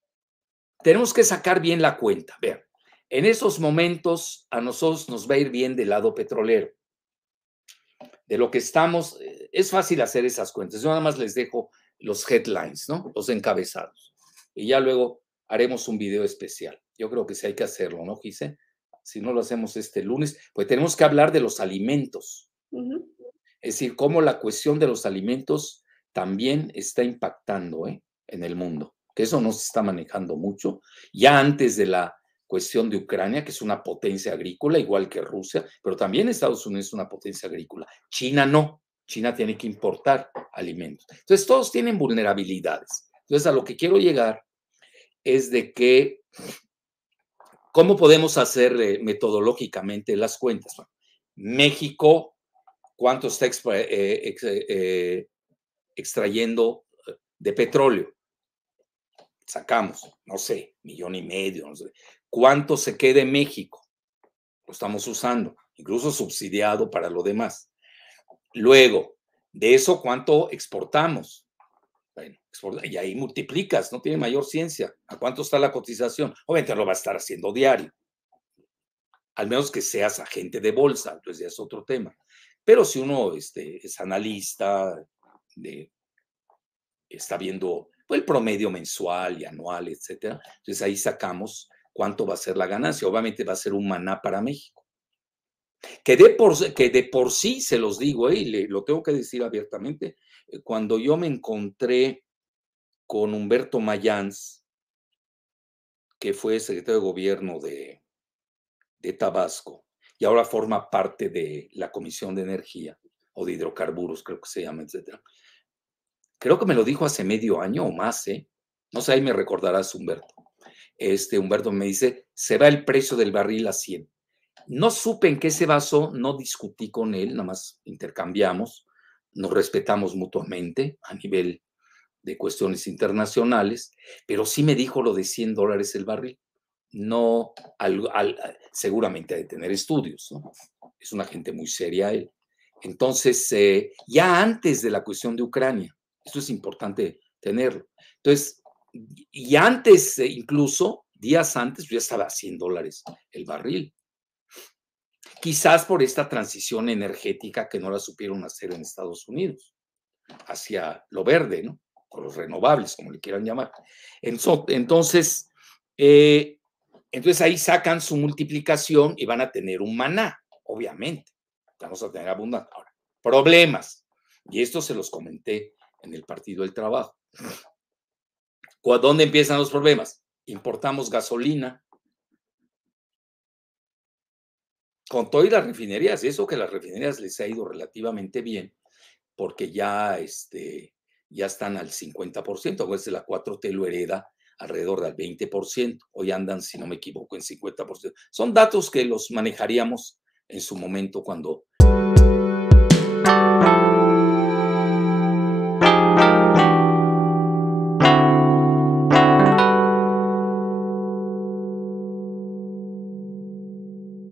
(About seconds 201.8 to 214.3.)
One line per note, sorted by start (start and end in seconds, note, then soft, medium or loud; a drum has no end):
201.80 203.25 G3 medium
201.80 203.59 G3 medium
201.80 203.26 F#4 medium
201.80 203.59 F#4 medium
201.80 203.28 A4 medium
201.80 205.79 A4 medium
201.80 203.59 B4 loud
201.80 203.65 B4 loud
201.80 kick medium
201.80 closed hi-hat medium
202.16 kick medium
202.16 closed hi-hat medium
202.71 kick loud
202.90 snare loud
202.90 closed hi-hat medium
203.25 203.56 G3 medium
203.25 203.57 F#4 medium
203.25 203.58 A4 medium
203.25 closed hi-hat medium
203.29 203.59 D5 medium
203.61 204.85 F3 medium
203.61 206.53 F3 medium
203.61 205.80 E4 medium
203.61 204.86 E4 medium
203.61 204.87 G4 medium
203.61 206.53 G5 medium
203.66 204.88 A4 medium
205.81 206.13 F3 medium
205.81 206.55 G#3 medium
205.81 206.55 D#4 medium
205.81 206.13 D#4 medium
205.81 206.14 G4 medium
205.86 206.15 G#4 loud
206.17 206.49 F3 medium
206.17 206.50 D#4 medium
206.17 206.50 G4 medium
206.22 206.51 A#4 loud
206.54 207.78 E3 medium
206.54 207.79 D4 medium
206.54 207.80 F#4 medium
206.59 207.81 G4 medium
208.00 208.94 D3 medium
208.00 208.94 C4 medium
208.00 208.95 E4 medium
208.05 208.96 F#4 loud
209.11 209.42 D3 medium
209.11 209.43 C4 medium
209.11 209.43 E4 medium
209.15 209.44 F#4 loud
209.39 213.02 G3 medium
209.46 213.09 F#4 medium
209.52 213.15 A4 medium
209.58 213.21 B4 medium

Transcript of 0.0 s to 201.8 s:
tenemos que sacar bien la cuenta. Vean, en esos momentos a nosotros nos va a ir bien del lado petrolero. De lo que estamos, eh, es fácil hacer esas cuentas. Yo nada más les dejo los headlines, ¿no? Los encabezados. Y ya luego haremos un video especial. Yo creo que sí hay que hacerlo, ¿no, Gise? Si no lo hacemos este lunes, pues tenemos que hablar de los alimentos. Es decir, cómo la cuestión de los alimentos también está impactando ¿eh? en el mundo, que eso no se está manejando mucho. Ya antes de la cuestión de Ucrania, que es una potencia agrícola, igual que Rusia, pero también Estados Unidos es una potencia agrícola. China no. China tiene que importar alimentos. Entonces, todos tienen vulnerabilidades. Entonces, a lo que quiero llegar es de que, ¿cómo podemos hacer eh, metodológicamente las cuentas? México, ¿cuánto está eh, eh, extrayendo de petróleo? Sacamos, no sé, millón y medio, no sé cuánto se queda en México. Lo estamos usando, incluso subsidiado para lo demás. Luego, de eso, ¿cuánto exportamos? Bueno, y ahí multiplicas, no tiene mayor ciencia. ¿A cuánto está la cotización? Obviamente lo va a estar haciendo diario. Al menos que seas agente de bolsa, entonces ya es otro tema. Pero si uno este, es analista, de, está viendo pues, el promedio mensual y anual, etcétera, entonces ahí sacamos cuánto va a ser la ganancia. Obviamente va a ser un maná para México. Que de por, que de por sí, se los digo, eh, y lo tengo que decir abiertamente, eh, cuando yo me encontré con Humberto Mayans, que fue secretario de gobierno de, de Tabasco, y ahora forma parte de la Comisión de Energía o de Hidrocarburos, creo que se llama, etcétera. Creo que me lo dijo hace medio año o más, ¿eh? No sé, ahí me recordarás, Humberto este Humberto me dice, se va el precio del barril a 100. No supe en qué se basó, no discutí con él, nada más intercambiamos, nos respetamos mutuamente a nivel de cuestiones internacionales, pero sí me dijo lo de 100 dólares el barril. No, seguramente de tener estudios, Es una gente muy seria él. Entonces, eh, ya antes de la cuestión de Ucrania, esto es importante tenerlo. Entonces, y antes eh, incluso días antes ya estaba a 100 dólares el barril. Quizás por esta transición energética que no la supieron hacer en Estados Unidos, hacia lo verde, ¿no? O los renovables, como le quieran llamar. Entonces, eh, entonces ahí sacan su multiplicación y van a tener un maná, obviamente. Vamos a tener abundancia. Ahora, problemas. Y esto se los comenté en el Partido del Trabajo. ¿Dónde empiezan los problemas? Importamos gasolina. Con todas las refinerías, y eso que las refinerías les ha ido relativamente bien, porque ya, este, ya están al 50%, a veces la 4T lo hereda alrededor del 20%, hoy andan, si no me equivoco, en 50%. Son datos que los manejaríamos en su momento cuando